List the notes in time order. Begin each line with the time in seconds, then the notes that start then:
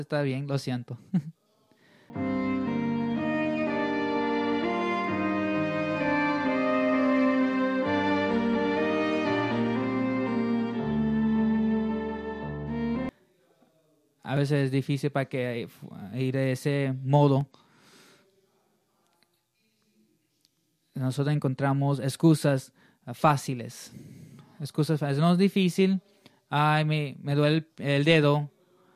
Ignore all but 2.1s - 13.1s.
2.15 G2 C4 C5
2.65 D3 A#3 A#4
3.17 A#3 D#4 D#5
3.66 D4 G4 A#4 D5
4.14 A#3
4.63 G3 F4 F5
5.08 G2 D#4 C5 D#5
5.55 D#3
5.98 C4 D4 D5
6.44 C4 G4 C5 D#5
6.93 C4 D5
7.40 G3 C5
7.85 G2 D4 A#4 D5
8.30 G3 A#3 A#4
8.53 D4 D5
8.76 A#3 D#4 G4 D#5
9.25 A#2 D4 G4 D5
9.51 A#3 A#4
9.75 G3 C4 C5
10.26 A#3 D4 G4 A#4
10.74 A#3
10.80 D2 A3 A4
11.35 G3
11.88 D4 A4
12.42 D2
12.67 A#3 A#4
12.95 F#3 C4 C5